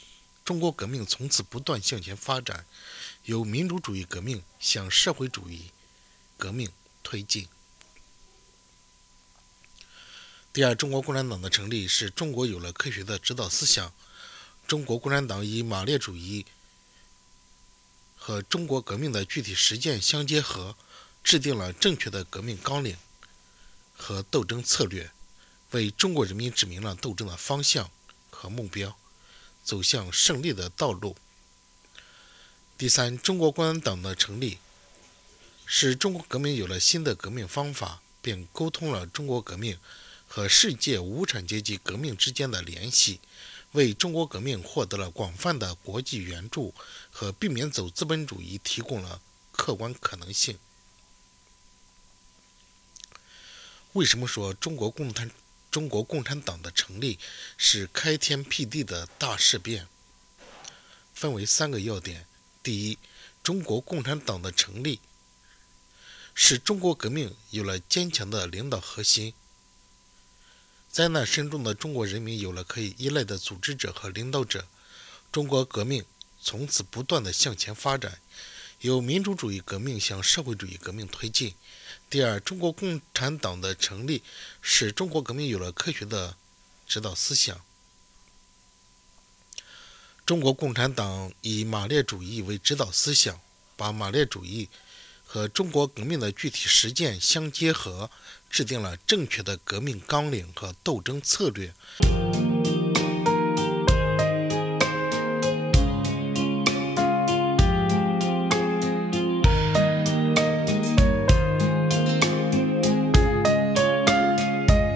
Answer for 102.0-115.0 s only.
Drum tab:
CC |------|------|------|------|
HH |xxxxxx|xxxxxx|xxxxxx|xxxxxx|
SD |---r--|---rr-|---rr-|---r--|
BD |o-----|o-----|o-----|o-----|

CC |x-----|------|------|
HH |-xxxxx|xxxxxx|xxxxxx|
SD |---rr-|---r--|---rr-|
BD |o----o|o-----|o----o|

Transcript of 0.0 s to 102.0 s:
中国革命从此不断向前发展，由民主主义革命向社会主义革命推进。第二，中国共产党的成立使中国有了科学的指导思想。中国共产党以马列主义和中国革命的具体实践相结合，制定了正确的革命纲领和斗争策略，为中国人民指明了斗争的方向和目标，走向胜利的道路。第三，中国共产党的成立使中国革命有了新的革命方法，并沟通了中国革命和世界无产阶级革命之间的联系。为中国革命获得了广泛的国际援助和避免走资本主义提供了客观可能性。为什么说中国共产中国共产党的成立是开天辟地的大事变？分为三个要点：第一，中国共产党的成立使中国革命有了坚强的领导核心。灾难深重的中国人民有了可以依赖的组织者和领导者，中国革命从此不断的向前发展，由民主主义革命向社会主义革命推进。第二，中国共产党的成立使中国革命有了科学的指导思想。中国共产党以马列主义为指导思想，把马列主义和中国革命的具体实践相结合。制定了正确的革命纲领和斗争策略，